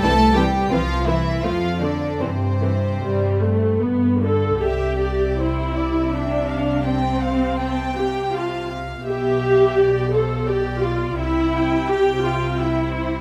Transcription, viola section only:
\new Staff \with { instrumentName = "Viola section" } { \time 3/4 \key c \major \tempo 4 = 82 <e c'>8 <e c'>8 <e c'>8 <e c'>8 <a c'>8 <a c'>8 | <e c'>8 <e c'>8 g8 a8 b8 <d a'>8 | g'4 e'4 d'4 | c'4. g'8 f'8 r8 |
g'4. a'8 g'8 f'8 | e'4 g'8 f'8 e'4 | }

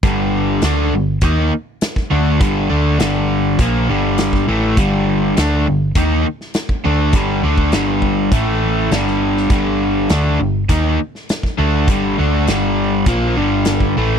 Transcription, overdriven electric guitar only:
\new Staff \with { instrumentName = "Overdriven electric guitar" } { \clef bass \time 4/4 \key g \minor \tempo 4 = 101 <g, d g>4 <d a d'>8 <g, d>8 <ees bes ees'>8 r4 <d a d'>8 | <g, d g>8 <d a d'>8 <g, d g>4 <bes, f bes>8 <g, d g>4 <a, e a>8 | <g, d g>4 <d a d'>8 <g, d>8 <ees bes ees'>8 r4 <d a d'>8 | <g, d g>8 <d a d'>8 <g, d g>4 <a, e a>4 <g, d g>4 |
<g, d g>4 <d a d'>8 <g, d>8 <ees bes ees'>8 r4 <d a d'>8 | <g, d g>8 <d a d'>8 <g, d g>4 <bes, f bes>8 <g, d g>4 <a, e a>8 | }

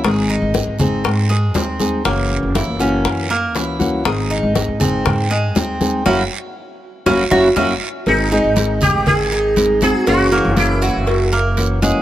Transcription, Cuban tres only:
\new Staff \with { instrumentName = "Cuban tres" } { \time 4/4 \key aes \major \tempo 4 = 120 aes'8 ees'4 c'4 aes8 c'4 | bes4 fes'8 des'4 bes8 fes'4 | aes'8 ees'4 c'4 aes8 c'4 | <des' fes' ges'>8 r4. <des' fes' ges'>8 <des' fes' ges'>8 <des' fes' ges'>8 r8 |
r8 ees'4 aes'4 ees'4 ges'8 | ges'8 bes4 ges'4 bes4 aes8 | }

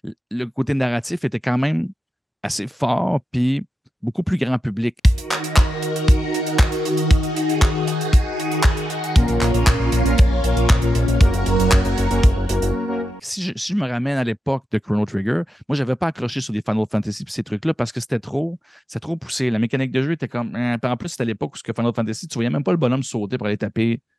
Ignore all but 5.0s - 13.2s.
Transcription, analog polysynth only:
\new Staff \with { instrumentName = "Analog polysynth" } { \time 4/4 \key ees \minor \tempo 4 = 117 r1 | r1 | <bes, bes des' f' bes'>8. <bes, bes des' f' bes'>4 <bes, bes des' f' bes'>16 r8 <bes, bes des' f' bes'>8. <bes, bes des' f' bes'>16 r8 | <bes des' ges' bes'>8. <bes des' ges' bes'>4 <bes des' ges' bes'>16 r8 <bes des' ges' bes'>8. <bes des' ges' bes'>16 r8 | }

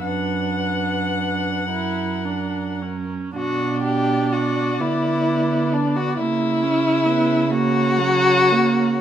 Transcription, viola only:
\new Staff \with { instrumentName = "Viola" } { \time 6/8 \key b \minor \tempo 4. = 41 d'4. e'8 d'8 cis'8 | d'4. b4. | ais8 cis'8 b8 ais8 fis8 ais8 | }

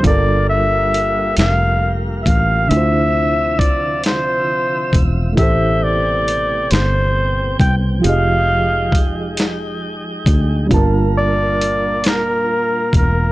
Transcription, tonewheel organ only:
<<
  \new Staff \with { instrumentName = "Tonewheel organ" } { \time 6/8 \key g \dorian \tempo 4. = 45 f'2. | e''2. | g''2.~ | g''2. |
f'2. | }
  \new Staff \with { instrumentName = "Tonewheel organ" } { \clef bass \time 6/8 \key g \dorian <g bes>2. | <c f>2. | <b, c>2. | <aes ees'>2. |
<bes, bes>2. | }
>>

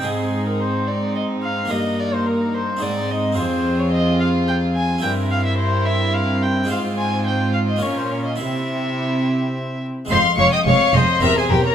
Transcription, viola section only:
\new Staff \with { instrumentName = "Viola section" } { \time 3/4 \key aes \lydian \tempo 4 = 108 c'2. | bes2 c'4~ | \key f \minor c'2. | c'2.~ |
c'2 des'4 | c'2~ c'8 r8 | aes8 aes8 aes8 aes8 c'8 c'8 | }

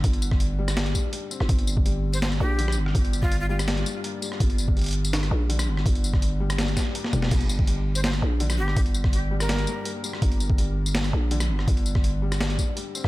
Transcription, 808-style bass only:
\new Staff \with { instrumentName = "808-style bass" } { \clef bass \time 4/4 \key g \minor \tempo 4 = 165 g,,2~ g,,8 r4 r16 g,,16 | g,,2~ g,,8 bes,,4 g,,8 | g,,2~ g,,8 r4. | g,,2~ g,,8 bes,,4 g,,8 |
g,,2~ g,,8 r4 f,,8 | g,,2~ g,,8 bes,,4 g,,8 | g,,2~ g,,8 r4. | g,,2~ g,,8 bes,,4 g,,8 |
g,,2~ g,,8 r4. | }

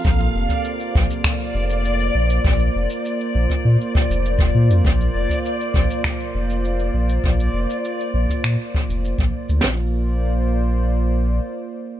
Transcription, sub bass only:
\new Staff \with { instrumentName = "Sub bass" } { \clef bass \time 4/4 \key bes \major \tempo 4 = 100 bes,,8 f,,16 r8. bes,,16 r8. f,,4 bes,,8 | bes,,8 f,,16 r8. bes,,16 r16 bes,16 r8 f,,8 f,,16 bes,16 f,16 | bes,,8 f,,16 r8. bes,,16 r8. f,,4 bes,,8 | bes,,8 f,,16 r8. bes,,16 r16 bes,16 r8 f,,8 bes,,16 r16 d,16 |
bes,,2. r4 | }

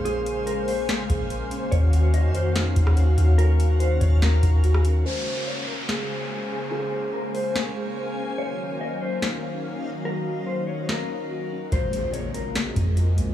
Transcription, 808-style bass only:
\new Staff \with { instrumentName = "808-style bass" } { \clef bass \time 4/4 \key bes \minor \tempo 4 = 144 bes,,2~ bes,,8 bes,,4 r8 | ees,4~ ees,16 f,4~ f,16 ees,4 ees,8~ | ees,4. ees,4 ees,4. | r1 |
r1 | r1 | r1 | bes,,2~ bes,,8 f,4 bes,,8 | }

